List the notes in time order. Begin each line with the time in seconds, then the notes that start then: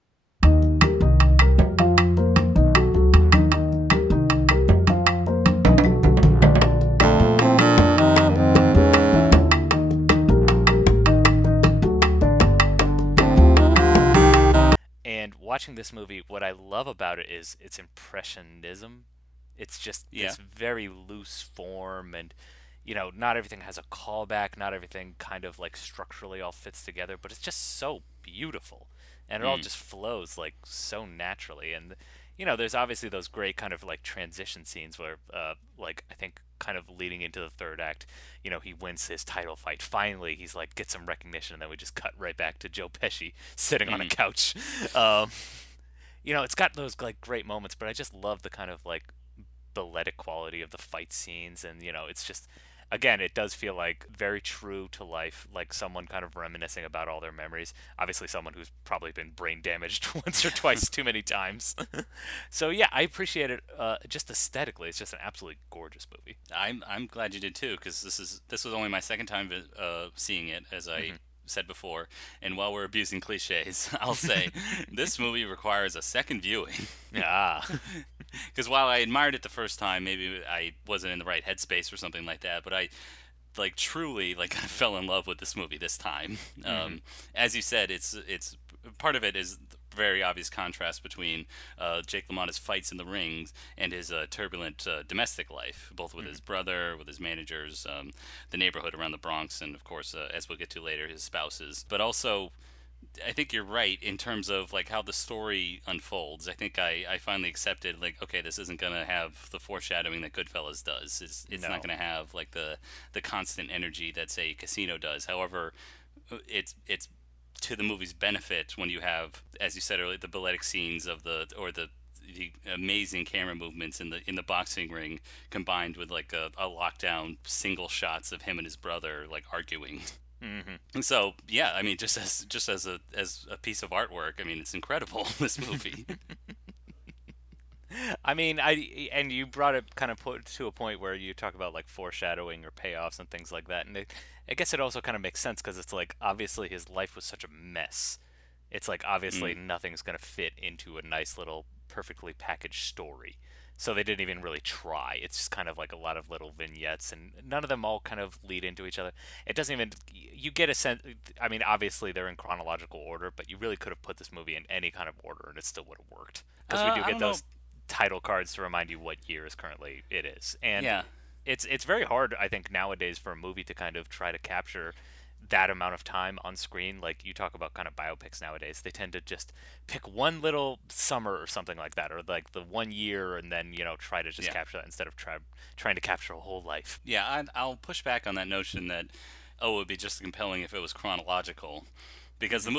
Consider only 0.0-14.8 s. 0.43 D#2 D#3 D#4 D#5, high conga, high timbale
0.62 high conga
0.81 G3 G4 A#4, high conga, high timbale, claves
1.00 C2 D#3 D#4 D#5, high conga
1.20 high conga, high timbale
1.39 G3 G4 A#4, high conga, high timbale, claves
1.58 F2, high conga, low timbale
1.79 F3 F4 F5, high timbale
1.97 high conga, high timbale, claves
2.17 A#3 A#4 C5, high conga
2.36 high conga, high timbale
2.55 B1 D#3 D#4 D#5, high conga
2.75 F#3 F#4 A4, high conga, high timbale, claves
2.94 C#2 F#3 F#4 A4, high conga
3.13 D#2, high conga, high timbale
3.32 D#3 D#4 D#5, high conga, high timbale, claves
3.52 D#3 D#4 D#5, high conga, high timbale
3.72 high conga
3.90 G3 G4 A#4, high conga, high timbale, claves
4.10 C2 D#3 D#4 D#5, high conga
4.30 high conga, high timbale
4.49 G3 G4 A#4, high conga, high timbale, claves
4.68 F2, high conga, low timbale
4.87 F3 F4 F5, high conga, high timbale
5.07 high conga, high timbale, claves
5.26 A#3 A#4 C5, high conga
5.46 high conga, high timbale
5.65 B1 D#3 D#4 D#5, high conga, high timbale
5.78 high timbale
5.84 F#3 F#4 A4, high conga, claves
6.03 B1 F#3 F#4 A4, low conga, high timbale
6.17 low timbale
6.23 A#1, low conga
6.42 D3 D4 D5, low conga, low timbale, claves
6.55 low timbale
6.61 D3 D4 D5, high bongo, high conga, high timbale
6.81 high bongo, high conga
7.00 F2 D3 A3 D4 D5, high bongo, high conga, high timbale, claves
7.20 A#2 F3 F4 A4, high bongo, high conga
7.39 A2 C4, high bongo, high conga, high timbale
7.58 A#2 F3 D4 F4 A4, high bongo, high conga, high timbale, claves
7.77 F2, high bongo, low bongo, high conga, low timbale
7.98 C3 D#3 D#4 D#5, high timbale
8.16 high bongo, high conga, high timbale, claves
8.28 G2 A#3
8.36 G#2 D#3 C4 D#4 D#5, high bongo, high conga
8.55 high bongo, high conga, high timbale
8.74 E2 G#2 G#3 C#4 G#4 B4, high conga
8.93 high bongo, high conga, high timbale, claves
9.13 E2 E3 E4 E5, high bongo, high conga
9.31 D#2 D3 E4, high bongo, low bongo, high conga, high timbale, low timbale
9.51 high bongo, high timbale, claves
9.71 D#3 D#4 D#5, high bongo, high conga, high timbale
9.91 high bongo, high conga
10.09 D#3 D#4 D#5, high bongo, high conga, high timbale, claves
10.28 A#1 G3 G4 A#4, high bongo, high conga
10.48 high bongo, high conga, high timbale
10.67 G3 G4 A#4, high bongo, high conga, high timbale, claves
10.86 A1, high bongo, low bongo, high conga
11.06 D#3 D#4 D#5, high timbale
11.25 high bongo, high conga, high timbale, claves
11.44 D#3 D#4 D#5, high bongo, high conga
11.63 high bongo, high conga, high timbale
11.82 D2 F#3 F#4 A4, high conga
12.02 high bongo, high conga, high timbale, claves
12.21 A1 D3 D4 D5, high bongo, high conga
12.40 G1 D3 D4 D5, high bongo, low bongo, high conga, high timbale
12.60 high bongo, high timbale, claves
12.79 D3 D4 D5, high bongo, high conga, high timbale
12.99 high bongo, high conga
13.17 A2 D3 C4 D4 D5, high bongo, high conga, high timbale, claves
13.36 D2 F3 F4 G4, high bongo, high conga
13.56 C3 D#4, high bongo, high conga, high timbale
13.69 C3 E4
13.75 D3 F3 F4 G4, high bongo, high conga, high timbale, claves
13.95 C2, high bongo, low bongo, high conga, low timbale
14.14 D#3 D#4 G4 D#5, high conga, high timbale
14.34 high bongo, high conga, high timbale, claves
14.53 C3 D#3 D#4 D#5, high bongo, high conga
14.72 high bongo, high timbale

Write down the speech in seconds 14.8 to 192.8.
And watching this movie, what I love about it is its impressionism. It's just Yeah. this very loose form and you know, not everything has a callback, not everything kind of like structurally all fits together, but it's just so beautiful. And it all Mm. just flows like so naturally. And, you know, there's obviously those great kind of like transition scenes where, uh, like, I think kind of leading into the third act, you know, he wins his title fight. Finally, he's like, get some recognition, and then we just cut right back to Joe Pesci sitting on a Mhm. couch. Um, you know, it's got those like great moments, but I just love the kind of like balletic quality of the fight scenes and you know it's just again it does feel like very true to life like someone kind of reminiscing about all their memories. Obviously someone who's probably been brain damaged once or twice too many times. So yeah i appreciate it uh, just aesthetically. It's just an absolutely gorgeous movie. I'm I'm glad you did too, because this is this was only my second time uh, seeing it, as I Mm-hmm. Said before. And while we're abusing cliches, I'll say this movie requires a second viewing. yeah Because while I admired it the first time, maybe I wasn't in the right headspace or something like that. But I, like, truly, like, I fell in love with this movie this time. Um, as you said, it's it's part of it is very obvious contrast between uh, Jake LaMotta's fights in the rings and his uh, turbulent uh, domestic life, both with his brother, with his managers, um, the neighborhood around the Bronx, and of course, uh, as we'll get to later, his spouses. But also, I think you're right in terms of like how the story unfolds. I think I, I finally accepted like okay, this isn't gonna have the foreshadowing that Goodfellas does. It's it's No. not gonna have like the the constant energy that say Casino does. However, it's it's to the movie's benefit when you have, as you said earlier, the balletic scenes of the or the the amazing camera movements in the in the boxing ring combined with like a, a lockdown single shots of him and his brother like arguing. Mm-hmm. And so yeah, I mean, just as just as a as a piece of artwork, I mean, it's incredible. This movie. I mean, I and you brought it kind of put to a point where you talk about like foreshadowing or payoffs and things like that, and it, I guess it also kind of makes sense because it's like obviously his life was such a mess. It's like obviously Mm. nothing's gonna fit into a nice little perfectly packaged story. So they didn't even really try. It's just kind of like a lot of little vignettes, and none of them all kind of lead into each other. It doesn't even. You get a sense. I mean, obviously they're in chronological order, but you really could have put this movie in any kind of order, and it still would have worked. Because Uh, we do get don't know. Title cards to remind you what year is currently it is, and Yeah. it's it's very hard, I think, nowadays for a movie to kind of try to capture that amount of time on screen. Like you talk about kind of biopics nowadays, they tend to just pick one little summer or something like that, or like the one year, and then you know try to just Yeah. capture that instead of try trying to capture a whole life. Yeah, I, I'll push back on that notion that oh, it would be just compelling if it was chronological, because the mm-hmm.